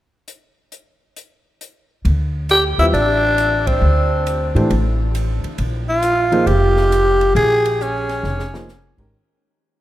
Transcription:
0.28 closed hi-hat soft
0.72 closed hi-hat soft
1.16 closed hi-hat soft
1.61 closed hi-hat soft
2.05 2.75 D2 medium
2.05 ride soft
2.49 2.64 G4 medium
2.49 hi-hat pedal soft
2.49 ride medium
2.78 2.92 D#2 medium
2.78 2.92 G3 medium
2.78 2.92 C4 soft
2.78 2.86 E4 medium
2.78 2.92 F4 soft
2.78 2.93 B4 medium
2.78 2.93 E5 medium
2.78 ride soft
2.93 3.78 A1 medium
2.93 3.68 D4 medium
2.93 ride soft
3.38 hi-hat pedal soft
3.38 ride medium
3.67 4.55 C4 medium
3.67 kick medium
3.67 ride medium
3.81 4.51 D2 medium
4.27 hi-hat pedal soft
4.27 ride medium
4.55 4.69 A2 medium
4.55 4.69 E3 medium
4.55 4.69 A3 medium
4.55 4.69 D4 medium
4.55 4.69 G4 medium
4.55 4.69 C5 medium
4.55 ride soft
4.70 5.40 A1 medium
4.70 ride medium
5.15 hi-hat pedal medium
5.15 ride medium
5.44 muted upright bass stroke soft
5.44 ride soft
5.58 6.43 A#1 medium
5.58 ride medium
5.89 6.48 F4 medium
6.02 hi-hat pedal medium
6.02 ride medium
6.32 6.45 F3 medium
6.32 6.46 A#3 medium
6.32 6.46 D#4 medium
6.32 6.46 G#4 medium
6.32 6.46 C5 medium
6.32 ride soft
6.46 7.31 F1 medium
6.46 7.35 G4 medium
6.46 ride medium
6.77 snare soft
6.92 hi-hat pedal soft
6.92 ride medium
7.21 ride soft
7.35 8.20 A#1 medium
7.35 7.84 G#4 medium
7.35 ride medium
7.65 ride medium
7.80 8.69 C#4 medium
7.80 hi-hat pedal medium
8.09 snare soft
8.09 ride soft
8.23 8.93 F1 medium
8.23 snare soft
8.39 snare soft
8.53 8.67 F3 medium
8.53 8.67 A#3 medium
8.53 8.67 D#4 medium
8.53 8.67 G#4 medium
8.53 8.67 C5 medium
8.53 snare medium
8.69 snare soft
8.69 hi-hat pedal soft
8.98 9.12 G#1 medium
8.98 9.12 D#3 medium
8.98 9.12 G#3 medium
8.98 9.12 C#4 medium
8.98 9.12 G4 medium
8.98 9.12 A#4 medium
8.98 kick medium
8.98 crash medium

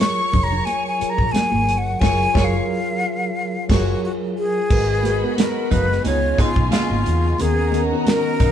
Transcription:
0.00 0.99 F#3 medium
0.00 1.00 F4 medium
0.00 1.01 G#4 medium
0.00 1.02 A#4 loud
0.00 1.97 C#5 loud
0.00 1.97 C#6 loud
0.00 0.45 C#6 loud
0.00 snare loud
0.00 closed hi-hat medium
0.00 high conga medium
0.33 0.59 F1 medium
0.33 kick medium
0.33 open hi-hat medium
0.33 low conga medium
0.43 0.67 A#5 loud
0.52 low conga medium
0.65 0.86 G#5 loud
0.65 closed hi-hat medium
0.65 muted conga soft
0.87 1.11 G#5 medium
0.99 1.73 F#3 medium
0.99 1.74 F4 medium
0.99 1.74 G#4 medium
0.99 1.74 A#4 medium
0.99 muted fingered electric bass stroke soft
0.99 closed hi-hat medium
1.10 1.33 A#5 medium
1.18 1.31 A#1 medium
1.18 kick medium
1.32 1.79 G#5 medium
1.32 snare loud
1.32 closed hi-hat medium
1.32 high conga medium
1.52 1.69 G#1 medium
1.52 high conga medium
1.69 1.94 G1 loud
1.69 closed hi-hat medium
1.78 2.01 F#5 medium
2.00 2.25 F#1 medium
2.00 2.24 F#3 loud
2.00 2.25 F4 loud
2.00 2.25 G#4 loud
2.00 2.25 A#4 loud
2.00 2.25 C#5 loud
2.00 2.46 G#5 loud
2.00 2.24 C#6 medium
2.00 kick loud
2.00 snare medium
2.00 crash medium
2.33 2.59 F#1 medium
2.33 2.57 F#3 loud
2.33 2.58 F4 loud
2.33 2.58 G#4 loud
2.33 2.59 A#4 loud
2.33 2.58 C#5 loud
2.33 2.58 C#6 loud
2.33 kick loud
2.33 snare loud
2.44 3.68 F5 medium
3.68 3.93 F#1 loud
3.68 3.92 F#3 medium
3.68 3.93 F4 medium
3.68 4.01 F#4 medium
3.68 3.93 G#4 loud
3.68 3.94 A#4 medium
3.68 3.94 C#5 medium
3.68 3.94 C#6 medium
3.68 kick loud
3.68 snare loud
3.68 crash medium
4.04 4.12 F#4 medium
4.38 5.34 G#4 loud
4.70 5.22 G#1 medium
4.70 8.52 D#3 medium
4.70 6.04 F#3 medium
4.70 4.95 G#3 medium
4.70 7.37 G#3 medium
4.70 6.04 B3 medium
4.70 6.04 F#4 medium
4.70 4.96 F#4 medium
4.70 6.03 F#4 medium
4.70 4.96 A#4 medium
4.70 4.97 B4 medium
4.70 6.03 D#5 medium
4.70 6.03 B5 medium
4.70 kick loud
4.70 crash medium
4.70 muted conga soft
5.03 5.17 G#3 medium
5.03 5.17 F#4 medium
5.03 5.18 A#4 medium
5.03 5.18 B4 medium
5.03 closed hi-hat medium
5.03 muted conga medium
5.21 6.04 G#3 medium
5.21 6.04 B3 medium
5.21 6.05 F#4 medium
5.21 6.05 G#4 medium
5.38 5.74 A#4 medium
5.38 snare loud
5.38 closed hi-hat loud
5.38 high conga medium
5.71 5.97 F#1 medium
5.71 5.87 B2 medium
5.71 5.87 A#3 medium
5.71 5.87 D#4 medium
5.71 6.05 B4 medium
5.71 kick medium
5.71 closed hi-hat medium
5.71 low conga medium
5.92 snare soft
6.04 6.31 C#2 loud
6.04 6.20 B2 medium
6.04 7.12 C#3 medium
6.04 6.20 G#3 medium
6.04 7.13 B3 medium
6.04 7.38 B3 medium
6.04 7.38 C#4 medium
6.04 6.20 D#4 medium
6.04 7.13 D#4 medium
6.04 7.36 F4 medium
6.04 7.38 F4 medium
6.04 7.14 F4 medium
6.04 6.42 C#5 medium
6.04 7.37 D#5 medium
6.04 7.36 G#5 medium
6.04 closed hi-hat medium
6.04 muted conga soft
6.38 6.50 B2 medium
6.38 6.50 G#3 medium
6.38 6.50 D#4 medium
6.38 6.71 F4 medium
6.38 muted fingered electric bass stroke soft
6.38 kick loud
6.38 closed hi-hat medium
6.38 muted conga soft
6.56 6.68 B1 medium
6.56 kick medium
6.71 7.36 B2 medium
6.71 7.36 G#3 medium
6.71 7.43 F4 medium
6.71 7.36 F4 medium
6.71 snare loud
6.71 closed hi-hat medium
6.71 high conga medium
6.90 7.02 G#1 medium
6.90 high conga medium
7.06 7.32 E2 loud
7.06 closed hi-hat medium
7.38 7.92 D#2 medium
7.38 7.64 D#3 medium
7.38 8.52 F#3 medium
7.38 8.52 B3 medium
7.38 7.64 B3 medium
7.38 7.65 C#4 medium
7.38 8.52 F#4 medium
7.38 7.81 G#4 loud
7.38 8.52 A#4 medium
7.38 7.65 A#4 medium
7.38 8.52 D#5 medium
7.38 8.52 A#5 loud
7.38 closed hi-hat medium
7.38 muted conga soft
7.72 7.85 D#3 medium
7.72 7.86 B3 medium
7.72 7.86 C#4 medium
7.72 7.87 A#4 medium
7.72 closed hi-hat medium
7.72 muted conga medium
7.90 8.52 D#3 medium
7.90 8.52 B3 medium
7.90 8.52 C#4 medium
7.90 8.52 F#4 medium
8.07 8.52 A#4 loud
8.07 snare loud
8.07 closed hi-hat medium
8.07 high conga medium
8.40 8.52 B1 medium
8.40 8.52 B2 medium
8.40 8.52 A#3 medium
8.40 8.52 D#4 medium
8.40 kick loud
8.40 closed hi-hat medium

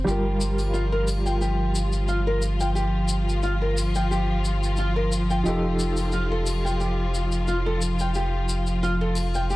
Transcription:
0.04 5.43 G1 medium
0.04 9.56 F3 medium
0.04 5.41 G3 medium
0.04 9.56 F4 medium
0.04 5.42 F4 medium
0.04 0.73 G4 medium
0.04 shaker soft
0.10 5.44 A#4 medium
0.41 shaker medium
0.58 triangle soft
0.58 shaker soft
0.74 0.84 F4 medium
0.74 shaker soft
0.92 1.07 A#4 medium
1.08 triangle medium
1.08 shaker medium
1.26 1.35 G5 medium
1.26 shaker soft
1.41 2.07 G4 medium
1.41 shaker soft
1.75 shaker medium
1.92 shaker soft
2.08 2.19 F4 medium
2.08 shaker soft
2.27 2.42 A#4 medium
2.42 shaker medium
2.60 2.69 G5 medium
2.60 shaker soft
2.75 3.42 G4 medium
2.75 shaker soft
3.08 shaker medium
3.29 shaker soft
3.43 3.54 F4 medium
3.43 shaker soft
3.62 3.76 A#4 medium
3.77 triangle medium
3.77 shaker medium
3.95 4.04 G5 medium
3.95 shaker soft
4.11 4.77 G4 medium
4.11 shaker soft
4.45 shaker medium
4.63 shaker soft
4.77 4.89 F4 medium
4.77 shaker soft
4.96 5.11 A#4 medium
5.12 shaker medium
5.30 5.39 G5 medium
5.30 shaker soft
5.44 9.56 F1 medium
5.44 9.56 F3 medium
5.44 9.56 D#4 medium
5.44 6.12 G4 medium
5.44 9.56 G4 medium
5.44 shaker soft
5.49 9.56 A4 medium
5.79 shaker medium
5.97 triangle soft
5.97 shaker soft
6.12 6.24 F4 medium
6.12 shaker soft
6.32 6.46 A4 medium
6.46 triangle medium
6.46 shaker medium
6.65 6.74 G5 medium
6.65 shaker soft
6.80 7.46 G4 medium
6.80 shaker soft
7.14 shaker medium
7.32 shaker soft
7.48 7.58 F4 medium
7.48 shaker soft
7.66 7.81 A4 medium
7.81 shaker medium
7.99 8.09 G5 medium
7.99 shaker soft
8.14 8.81 G4 medium
8.14 shaker soft
8.49 shaker medium
8.67 shaker soft
8.83 8.93 F4 medium
8.83 shaker soft
9.01 9.16 A4 medium
9.15 triangle medium
9.15 shaker medium
9.34 9.44 G5 medium
9.34 shaker soft
9.50 9.56 G4 medium
9.50 shaker soft

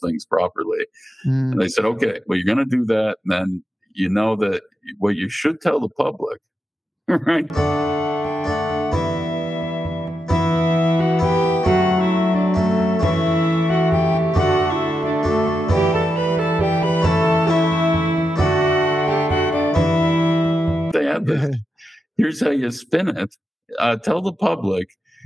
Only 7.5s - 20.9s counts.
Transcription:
7.53 8.91 D3 medium
7.53 8.43 A3 soft
7.53 8.44 A3 medium
7.53 8.44 D4 medium
7.53 8.45 A4 medium
7.53 8.26 F#5 medium
7.53 frame drum medium
7.58 8.90 D3 medium
7.58 8.47 D4 medium
8.24 8.48 G5 medium
8.24 frame drum soft
8.44 8.91 A3 soft
8.44 8.91 D4 soft
8.44 8.96 D4 medium
8.44 8.92 A4 soft
8.44 frame drum soft
8.48 8.93 A3 medium
8.48 8.93 F#5 medium
8.70 frame drum soft
8.92 10.09 E3 medium
8.92 10.07 E3 soft
8.92 10.07 G3 medium
8.92 10.26 B3 soft
8.92 10.11 B3 medium
8.92 10.27 E4 soft
8.92 10.06 E5 medium
8.92 frame drum medium
9.62 frame drum soft
9.85 frame drum soft
10.07 frame drum soft
10.28 11.62 E3 medium
10.28 11.17 B3 medium
10.28 11.18 B3 medium
10.28 11.18 E4 medium
10.28 11.01 E4 loud
10.28 11.02 E5 loud
10.28 frame drum medium
10.99 11.20 F#4 medium
10.99 11.22 F#5 loud
10.99 frame drum soft
11.19 11.64 B3 medium
11.19 11.66 B3 medium
11.19 11.64 E4 medium
11.19 11.64 G4 loud
11.19 11.68 G5 loud
11.19 frame drum medium
11.44 frame drum soft
11.63 12.97 F#3 medium
11.63 12.99 F#3 medium
11.63 12.52 A3 medium
11.63 12.54 A3 medium
11.63 12.53 C#4 medium
11.63 11.98 F#4 loud
11.63 12.02 F#5 loud
11.63 frame drum medium
11.99 12.32 E4 medium
11.99 12.36 E5 loud
12.34 12.42 D4 medium
12.34 12.57 D5 loud
12.34 frame drum soft
12.54 12.98 A3 medium
12.54 13.01 A3 medium
12.54 12.99 C#4 medium
12.54 13.01 A4 medium
12.54 frame drum medium
12.80 frame drum soft
12.99 14.34 E3 medium
12.99 14.33 E3 medium
12.99 14.31 A3 medium
12.99 14.34 A3 medium
12.99 14.32 C#4 medium
12.99 13.68 E4 loud
12.99 13.72 E5 loud
12.99 frame drum medium
13.69 13.93 F#4 medium
13.69 13.92 F#5 loud
13.69 frame drum soft
13.92 14.39 G4 loud
13.92 14.17 G5 loud
13.92 frame drum medium
14.13 frame drum medium
14.34 15.68 D3 medium
14.34 15.67 D3 medium
14.34 15.22 A3 medium
14.34 15.25 A3 medium
14.34 15.23 D4 medium
14.34 15.23 F#4 medium
14.34 14.73 F#4 loud
14.34 14.72 F#5 loud
14.34 frame drum medium
14.70 15.04 E4 loud
14.70 15.04 E5 loud
15.03 15.26 D4 medium
15.03 15.10 D5 loud
15.03 frame drum soft
15.23 15.68 A3 medium
15.23 15.73 A3 medium
15.23 15.69 D4 medium
15.23 15.69 F#4 medium
15.23 frame drum medium
15.27 15.71 A3 medium
15.27 15.74 A4 loud
15.47 frame drum medium
15.69 18.40 E3 medium
15.69 18.36 E3 medium
15.69 16.60 G3 medium
15.69 17.00 B3 medium
15.69 17.01 E4 medium
15.69 15.94 G4 loud
15.69 15.95 G5 loud
15.69 frame drum medium
15.94 16.03 A4 loud
15.94 16.18 A5 loud
16.16 16.40 B4 loud
16.16 16.38 B5 loud
16.36 16.62 A4 loud
16.36 16.61 A5 loud
16.36 frame drum soft
16.59 17.07 G3 medium
16.59 16.85 G4 loud
16.59 16.84 G5 loud
16.59 frame drum medium
16.82 17.08 B4 loud
16.82 17.06 B5 loud
16.82 frame drum medium
17.02 17.46 A3 medium
17.02 17.37 A3 medium
17.02 17.47 C#4 medium
17.02 17.48 E4 medium
17.02 17.51 A5 loud
17.02 frame drum medium
17.06 17.50 A4 loud
17.47 18.35 A3 medium
17.47 18.11 A3 medium
17.47 18.36 C#4 medium
17.47 18.38 E4 loud
17.47 18.37 E4 medium
17.47 18.12 E5 loud
17.71 frame drum soft
17.94 frame drum medium
18.17 frame drum medium
18.36 19.75 D3 medium
18.36 19.72 D3 medium
18.36 19.70 A3 medium
18.36 19.71 D4 medium
18.36 19.06 F#4 loud
18.36 19.71 A4 medium
18.36 19.09 F#5 loud
18.36 frame drum medium
18.40 19.27 A3 medium
19.08 19.30 G4 loud
19.08 19.29 G5 loud
19.08 frame drum soft
19.30 19.77 A3 medium
19.30 19.53 F#4 loud
19.30 19.52 F#5 loud
19.30 frame drum medium
19.53 19.76 D4 medium
19.53 19.76 D5 loud
19.53 frame drum soft
19.74 20.91 E3 medium
19.74 20.90 E3 medium
19.74 20.91 G3 medium
19.74 20.92 B3 medium
19.74 20.92 E4 medium
19.74 20.89 E4 loud
19.74 20.90 E5 loud
19.74 frame drum medium
20.45 frame drum soft
20.68 frame drum medium

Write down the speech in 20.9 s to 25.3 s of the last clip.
They had this here's how you spin it. Uh, tell the public